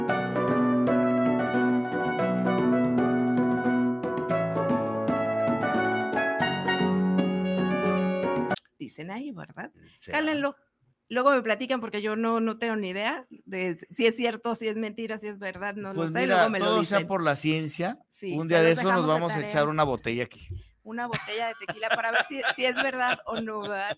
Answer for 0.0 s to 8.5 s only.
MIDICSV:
0, 0, Header, 1, 6, 480
1, 0, Start_track
1, 0, Tempo, 526316
1, 73, Time_signature, 4, 2, 24, 8
1, 7797, End_track
2, 0, Start_track
2, 0, Title_t, "Steel pan"
2, 0, Program_c, 0, 114
2, 86, Note_on_c, 0, 78, 113
2, 87, Note_on_c, 0, 74, 90
2, 304, Note_off_c, 0, 74, 0
2, 325, Note_on_c, 0, 71, 74
2, 325, Note_on_c, 0, 74, 93
2, 327, Note_off_c, 0, 78, 0
2, 384, Note_off_c, 0, 71, 0
2, 385, Note_off_c, 0, 74, 0
2, 396, Note_on_c, 0, 74, 68
2, 455, Note_off_c, 0, 74, 0
2, 466, Note_on_c, 0, 74, 82
2, 524, Note_off_c, 0, 74, 0
2, 535, Note_on_c, 0, 74, 69
2, 583, Note_off_c, 0, 74, 0
2, 594, Note_on_c, 0, 74, 75
2, 650, Note_off_c, 0, 74, 0
2, 661, Note_on_c, 0, 74, 66
2, 727, Note_off_c, 0, 74, 0
2, 800, Note_on_c, 0, 76, 99
2, 803, Note_on_c, 0, 73, 74
2, 855, Note_off_c, 0, 76, 0
2, 863, Note_off_c, 0, 73, 0
2, 866, Note_on_c, 0, 76, 68
2, 925, Note_off_c, 0, 76, 0
2, 936, Note_on_c, 0, 76, 80
2, 1000, Note_off_c, 0, 76, 0
2, 1010, Note_on_c, 0, 76, 69
2, 1063, Note_off_c, 0, 76, 0
2, 1074, Note_on_c, 0, 76, 81
2, 1132, Note_off_c, 0, 76, 0
2, 1143, Note_on_c, 0, 76, 72
2, 1208, Note_off_c, 0, 76, 0
2, 1269, Note_on_c, 0, 78, 100
2, 1278, Note_on_c, 0, 74, 78
2, 1326, Note_off_c, 0, 78, 0
2, 1337, Note_on_c, 0, 78, 76
2, 1340, Note_off_c, 0, 74, 0
2, 1395, Note_off_c, 0, 78, 0
2, 1406, Note_on_c, 0, 78, 85
2, 1464, Note_off_c, 0, 78, 0
2, 1475, Note_on_c, 0, 78, 68
2, 1534, Note_off_c, 0, 78, 0
2, 1544, Note_on_c, 0, 78, 62
2, 1609, Note_off_c, 0, 78, 0
2, 1619, Note_on_c, 0, 78, 52
2, 1675, Note_off_c, 0, 78, 0
2, 1686, Note_on_c, 0, 78, 71
2, 1747, Note_off_c, 0, 78, 0
2, 1762, Note_on_c, 0, 78, 62
2, 1816, Note_off_c, 0, 78, 0
2, 1827, Note_on_c, 0, 78, 76
2, 1887, Note_off_c, 0, 78, 0
2, 1899, Note_on_c, 0, 78, 70
2, 1956, Note_off_c, 0, 78, 0
2, 1996, Note_on_c, 0, 76, 95
2, 1997, Note_on_c, 0, 71, 81
2, 2220, Note_off_c, 0, 71, 0
2, 2243, Note_off_c, 0, 76, 0
2, 2248, Note_on_c, 0, 78, 98
2, 2255, Note_on_c, 0, 74, 77
2, 2469, Note_off_c, 0, 74, 0
2, 2484, Note_on_c, 0, 76, 83
2, 2489, Note_off_c, 0, 78, 0
2, 2493, Note_on_c, 0, 71, 66
2, 2703, Note_off_c, 0, 76, 0
2, 2708, Note_off_c, 0, 71, 0
2, 2719, Note_on_c, 0, 78, 87
2, 2727, Note_on_c, 0, 74, 72
2, 2779, Note_off_c, 0, 78, 0
2, 2785, Note_off_c, 0, 74, 0
2, 2790, Note_on_c, 0, 78, 63
2, 2834, Note_off_c, 0, 78, 0
2, 2845, Note_on_c, 0, 78, 62
2, 2904, Note_off_c, 0, 78, 0
2, 2915, Note_on_c, 0, 78, 53
2, 2976, Note_off_c, 0, 78, 0
2, 2987, Note_on_c, 0, 78, 59
2, 3051, Note_off_c, 0, 78, 0
2, 3063, Note_on_c, 0, 78, 48
2, 3120, Note_off_c, 0, 78, 0
2, 3131, Note_on_c, 0, 78, 55
2, 3182, Note_off_c, 0, 78, 0
2, 3193, Note_on_c, 0, 78, 50
2, 3248, Note_off_c, 0, 78, 0
2, 3259, Note_on_c, 0, 78, 65
2, 3323, Note_off_c, 0, 78, 0
2, 3337, Note_on_c, 0, 78, 64
2, 3395, Note_off_c, 0, 78, 0
2, 3926, Note_on_c, 0, 76, 89
2, 3930, Note_on_c, 0, 73, 69
2, 4146, Note_off_c, 0, 73, 0
2, 4167, Note_on_c, 0, 73, 80
2, 4168, Note_off_c, 0, 76, 0
2, 4171, Note_on_c, 0, 69, 69
2, 4225, Note_off_c, 0, 73, 0
2, 4228, Note_off_c, 0, 69, 0
2, 4236, Note_on_c, 0, 73, 59
2, 4283, Note_off_c, 0, 73, 0
2, 4294, Note_on_c, 0, 73, 74
2, 4354, Note_off_c, 0, 73, 0
2, 4365, Note_on_c, 0, 73, 64
2, 4429, Note_off_c, 0, 73, 0
2, 4440, Note_on_c, 0, 73, 64
2, 4500, Note_off_c, 0, 73, 0
2, 4511, Note_on_c, 0, 73, 61
2, 4572, Note_off_c, 0, 73, 0
2, 4648, Note_on_c, 0, 76, 91
2, 4659, Note_on_c, 0, 73, 66
2, 4703, Note_off_c, 0, 76, 0
2, 4711, Note_off_c, 0, 73, 0
2, 4714, Note_on_c, 0, 76, 69
2, 4779, Note_off_c, 0, 76, 0
2, 4795, Note_on_c, 0, 76, 70
2, 4852, Note_off_c, 0, 76, 0
2, 4863, Note_on_c, 0, 76, 61
2, 4913, Note_off_c, 0, 76, 0
2, 4924, Note_on_c, 0, 76, 76
2, 4977, Note_off_c, 0, 76, 0
2, 4988, Note_on_c, 0, 76, 61
2, 5051, Note_off_c, 0, 76, 0
2, 5132, Note_on_c, 0, 78, 93
2, 5138, Note_on_c, 0, 74, 76
2, 5185, Note_off_c, 0, 78, 0
2, 5191, Note_off_c, 0, 74, 0
2, 5196, Note_on_c, 0, 78, 71
2, 5259, Note_off_c, 0, 78, 0
2, 5270, Note_on_c, 0, 78, 88
2, 5324, Note_off_c, 0, 78, 0
2, 5335, Note_on_c, 0, 78, 75
2, 5390, Note_off_c, 0, 78, 0
2, 5401, Note_on_c, 0, 78, 76
2, 5464, Note_off_c, 0, 78, 0
2, 5476, Note_on_c, 0, 78, 65
2, 5534, Note_off_c, 0, 78, 0
2, 5619, Note_on_c, 0, 80, 104
2, 5624, Note_on_c, 0, 76, 73
2, 5833, Note_off_c, 0, 76, 0
2, 5852, Note_on_c, 0, 78, 91
2, 5852, Note_on_c, 0, 82, 113
2, 5853, Note_off_c, 0, 80, 0
2, 6067, Note_off_c, 0, 78, 0
2, 6080, Note_off_c, 0, 82, 0
2, 6091, Note_on_c, 0, 82, 95
2, 6095, Note_on_c, 0, 78, 83
2, 7484, Note_off_c, 0, 82, 0
2, 7486, Note_off_c, 0, 78, 0
2, 7760, Note_on_c, 0, 78, 108
2, 7765, Note_on_c, 0, 74, 91
2, 7797, Note_off_c, 0, 74, 0
2, 7797, Note_off_c, 0, 78, 0
2, 7797, End_track
3, 0, Start_track
3, 0, Title_t, "Alto saxophone"
3, 0, Program_c, 1, 65
3, 6549, Note_on_c, 1, 73, 93
3, 6774, Note_off_c, 1, 73, 0
3, 6787, Note_on_c, 1, 73, 102
3, 7023, Note_on_c, 1, 74, 105
3, 7036, Note_off_c, 1, 73, 0
3, 7269, Note_on_c, 1, 73, 95
3, 7283, Note_off_c, 1, 74, 0
3, 7631, Note_off_c, 1, 73, 0
3, 7797, End_track
4, 0, Start_track
4, 0, Title_t, "Steel pan"
4, 0, Program_c, 2, 114
4, 321, Note_on_c, 2, 62, 74
4, 321, Note_on_c, 2, 66, 70
4, 325, Note_on_c, 2, 71, 79
4, 390, Note_off_c, 2, 62, 0
4, 390, Note_off_c, 2, 66, 0
4, 392, Note_off_c, 2, 71, 0
4, 447, Note_on_c, 2, 62, 69
4, 448, Note_on_c, 2, 66, 66
4, 449, Note_on_c, 2, 68, 76
4, 657, Note_off_c, 2, 62, 0
4, 657, Note_off_c, 2, 66, 0
4, 658, Note_off_c, 2, 68, 0
4, 794, Note_on_c, 2, 71, 88
4, 795, Note_on_c, 2, 62, 75
4, 796, Note_on_c, 2, 66, 72
4, 1011, Note_off_c, 2, 62, 0
4, 1011, Note_off_c, 2, 71, 0
4, 1012, Note_off_c, 2, 66, 0
4, 1158, Note_on_c, 2, 62, 73
4, 1158, Note_on_c, 2, 69, 85
4, 1159, Note_on_c, 2, 66, 67
4, 1300, Note_off_c, 2, 62, 0
4, 1300, Note_off_c, 2, 69, 0
4, 1301, Note_off_c, 2, 66, 0
4, 1397, Note_on_c, 2, 62, 77
4, 1400, Note_on_c, 2, 66, 69
4, 1402, Note_on_c, 2, 71, 82
4, 1613, Note_off_c, 2, 62, 0
4, 1614, Note_off_c, 2, 66, 0
4, 1615, Note_off_c, 2, 71, 0
4, 1760, Note_on_c, 2, 62, 71
4, 1760, Note_on_c, 2, 66, 66
4, 1761, Note_on_c, 2, 71, 78
4, 1998, Note_off_c, 2, 62, 0
4, 1998, Note_off_c, 2, 66, 0
4, 1998, Note_off_c, 2, 71, 0
4, 2235, Note_on_c, 2, 71, 85
4, 2237, Note_on_c, 2, 64, 73
4, 2237, Note_on_c, 2, 66, 69
4, 2308, Note_off_c, 2, 71, 0
4, 2309, Note_off_c, 2, 64, 0
4, 2309, Note_off_c, 2, 66, 0
4, 2356, Note_on_c, 2, 66, 68
4, 2356, Note_on_c, 2, 69, 75
4, 2357, Note_on_c, 2, 64, 68
4, 2572, Note_off_c, 2, 66, 0
4, 2572, Note_off_c, 2, 69, 0
4, 2573, Note_off_c, 2, 64, 0
4, 2714, Note_on_c, 2, 66, 70
4, 2715, Note_on_c, 2, 68, 87
4, 2717, Note_on_c, 2, 64, 77
4, 2931, Note_off_c, 2, 66, 0
4, 2931, Note_off_c, 2, 68, 0
4, 2933, Note_off_c, 2, 64, 0
4, 3078, Note_on_c, 2, 64, 77
4, 3081, Note_on_c, 2, 71, 81
4, 3082, Note_on_c, 2, 66, 63
4, 3221, Note_off_c, 2, 64, 0
4, 3222, Note_off_c, 2, 71, 0
4, 3223, Note_off_c, 2, 66, 0
4, 3319, Note_on_c, 2, 64, 73
4, 3322, Note_on_c, 2, 66, 66
4, 3324, Note_on_c, 2, 71, 78
4, 3534, Note_off_c, 2, 64, 0
4, 3535, Note_off_c, 2, 66, 0
4, 3536, Note_off_c, 2, 71, 0
4, 3680, Note_on_c, 2, 64, 81
4, 3680, Note_on_c, 2, 66, 72
4, 3682, Note_on_c, 2, 71, 88
4, 3918, Note_off_c, 2, 64, 0
4, 3918, Note_off_c, 2, 66, 0
4, 3919, Note_off_c, 2, 71, 0
4, 4153, Note_on_c, 2, 61, 71
4, 4153, Note_on_c, 2, 64, 69
4, 4154, Note_on_c, 2, 69, 82
4, 4227, Note_off_c, 2, 61, 0
4, 4227, Note_off_c, 2, 64, 0
4, 4227, Note_off_c, 2, 69, 0
4, 4290, Note_on_c, 2, 69, 83
4, 4293, Note_on_c, 2, 64, 62
4, 4295, Note_on_c, 2, 61, 69
4, 4499, Note_off_c, 2, 69, 0
4, 4501, Note_off_c, 2, 61, 0
4, 4501, Note_off_c, 2, 64, 0
4, 4638, Note_on_c, 2, 61, 76
4, 4639, Note_on_c, 2, 69, 82
4, 4641, Note_on_c, 2, 64, 68
4, 4852, Note_off_c, 2, 61, 0
4, 4853, Note_off_c, 2, 69, 0
4, 4854, Note_off_c, 2, 64, 0
4, 4989, Note_on_c, 2, 61, 75
4, 4992, Note_on_c, 2, 64, 69
4, 4994, Note_on_c, 2, 69, 82
4, 5136, Note_off_c, 2, 61, 0
4, 5137, Note_off_c, 2, 64, 0
4, 5138, Note_off_c, 2, 69, 0
4, 5229, Note_on_c, 2, 61, 73
4, 5232, Note_on_c, 2, 66, 80
4, 5234, Note_on_c, 2, 64, 70
4, 5448, Note_off_c, 2, 61, 0
4, 5449, Note_off_c, 2, 66, 0
4, 5450, Note_off_c, 2, 64, 0
4, 5585, Note_on_c, 2, 69, 78
4, 5587, Note_on_c, 2, 64, 64
4, 5588, Note_on_c, 2, 61, 73
4, 5829, Note_off_c, 2, 69, 0
4, 5830, Note_off_c, 2, 64, 0
4, 5831, Note_off_c, 2, 61, 0
4, 6064, Note_on_c, 2, 61, 72
4, 6066, Note_on_c, 2, 66, 67
4, 6068, Note_on_c, 2, 70, 84
4, 6141, Note_off_c, 2, 61, 0
4, 6142, Note_off_c, 2, 66, 0
4, 6144, Note_off_c, 2, 70, 0
4, 6190, Note_on_c, 2, 66, 69
4, 6193, Note_on_c, 2, 68, 81
4, 6194, Note_on_c, 2, 61, 71
4, 6408, Note_off_c, 2, 66, 0
4, 6409, Note_off_c, 2, 68, 0
4, 6410, Note_off_c, 2, 61, 0
4, 6550, Note_on_c, 2, 61, 80
4, 6551, Note_on_c, 2, 66, 72
4, 6552, Note_on_c, 2, 68, 85
4, 6767, Note_off_c, 2, 61, 0
4, 6768, Note_off_c, 2, 66, 0
4, 6768, Note_off_c, 2, 68, 0
4, 6906, Note_on_c, 2, 73, 99
4, 6910, Note_on_c, 2, 61, 93
4, 6910, Note_on_c, 2, 66, 81
4, 7053, Note_off_c, 2, 73, 0
4, 7055, Note_off_c, 2, 61, 0
4, 7055, Note_off_c, 2, 66, 0
4, 7140, Note_on_c, 2, 66, 83
4, 7140, Note_on_c, 2, 68, 100
4, 7142, Note_on_c, 2, 61, 96
4, 7362, Note_off_c, 2, 66, 0
4, 7362, Note_off_c, 2, 68, 0
4, 7363, Note_off_c, 2, 61, 0
4, 7506, Note_on_c, 2, 61, 85
4, 7509, Note_on_c, 2, 70, 102
4, 7510, Note_on_c, 2, 66, 81
4, 7749, Note_off_c, 2, 61, 0
4, 7750, Note_off_c, 2, 70, 0
4, 7751, Note_off_c, 2, 66, 0
4, 7797, End_track
5, 0, Start_track
5, 0, Title_t, "Fingered electric bass"
5, 0, Program_c, 3, 33
5, 78, Note_on_c, 3, 35, 113
5, 391, Note_off_c, 3, 35, 0
5, 443, Note_on_c, 3, 47, 86
5, 1278, Note_off_c, 3, 47, 0
5, 1401, Note_on_c, 3, 47, 92
5, 1608, Note_off_c, 3, 47, 0
5, 2002, Note_on_c, 3, 35, 105
5, 2314, Note_off_c, 3, 35, 0
5, 2362, Note_on_c, 3, 47, 79
5, 3197, Note_off_c, 3, 47, 0
5, 3326, Note_on_c, 3, 47, 84
5, 3531, Note_off_c, 3, 47, 0
5, 3915, Note_on_c, 3, 33, 103
5, 4230, Note_off_c, 3, 33, 0
5, 4280, Note_on_c, 3, 45, 81
5, 5115, Note_off_c, 3, 45, 0
5, 5238, Note_on_c, 3, 45, 89
5, 5446, Note_off_c, 3, 45, 0
5, 5834, Note_on_c, 3, 30, 108
5, 6149, Note_off_c, 3, 30, 0
5, 6198, Note_on_c, 3, 42, 86
5, 7033, Note_off_c, 3, 42, 0
5, 7155, Note_on_c, 3, 42, 94
5, 7363, Note_off_c, 3, 42, 0
5, 7753, Note_on_c, 3, 35, 113
5, 7797, Note_off_c, 3, 35, 0
5, 7797, End_track
6, 0, Start_track
6, 0, Title_t, "Drums"
6, 435, Note_on_c, 9, 63, 81
6, 526, Note_off_c, 9, 63, 0
6, 792, Note_on_c, 9, 63, 71
6, 792, Note_on_c, 9, 64, 72
6, 883, Note_off_c, 9, 63, 0
6, 883, Note_off_c, 9, 64, 0
6, 1149, Note_on_c, 9, 63, 78
6, 1240, Note_off_c, 9, 63, 0
6, 1274, Note_on_c, 9, 64, 74
6, 1365, Note_off_c, 9, 64, 0
6, 1750, Note_on_c, 9, 64, 72
6, 1841, Note_off_c, 9, 64, 0
6, 1871, Note_on_c, 9, 63, 74
6, 1962, Note_off_c, 9, 63, 0
6, 2354, Note_on_c, 9, 63, 82
6, 2445, Note_off_c, 9, 63, 0
6, 2594, Note_on_c, 9, 63, 70
6, 2686, Note_off_c, 9, 63, 0
6, 2720, Note_on_c, 9, 63, 69
6, 2720, Note_on_c, 9, 64, 78
6, 2811, Note_off_c, 9, 63, 0
6, 2811, Note_off_c, 9, 64, 0
6, 3076, Note_on_c, 9, 63, 79
6, 3167, Note_off_c, 9, 63, 0
6, 3203, Note_on_c, 9, 64, 71
6, 3294, Note_off_c, 9, 64, 0
6, 3678, Note_on_c, 9, 64, 70
6, 3769, Note_off_c, 9, 64, 0
6, 3807, Note_on_c, 9, 63, 75
6, 3898, Note_off_c, 9, 63, 0
6, 4278, Note_on_c, 9, 63, 80
6, 4369, Note_off_c, 9, 63, 0
6, 4632, Note_on_c, 9, 63, 65
6, 4632, Note_on_c, 9, 64, 73
6, 4724, Note_off_c, 9, 63, 0
6, 4724, Note_off_c, 9, 64, 0
6, 4993, Note_on_c, 9, 63, 76
6, 5084, Note_off_c, 9, 63, 0
6, 5115, Note_on_c, 9, 64, 66
6, 5206, Note_off_c, 9, 64, 0
6, 5593, Note_on_c, 9, 64, 65
6, 5684, Note_off_c, 9, 64, 0
6, 6197, Note_on_c, 9, 63, 71
6, 6288, Note_off_c, 9, 63, 0
6, 6559, Note_on_c, 9, 63, 69
6, 6559, Note_on_c, 9, 64, 70
6, 6650, Note_off_c, 9, 63, 0
6, 6650, Note_off_c, 9, 64, 0
6, 6915, Note_on_c, 9, 63, 80
6, 7006, Note_off_c, 9, 63, 0
6, 7030, Note_on_c, 9, 64, 70
6, 7121, Note_off_c, 9, 64, 0
6, 7504, Note_on_c, 9, 64, 72
6, 7596, Note_off_c, 9, 64, 0
6, 7625, Note_on_c, 9, 63, 79
6, 7716, Note_off_c, 9, 63, 0
6, 7797, End_track
0, 0, End_of_file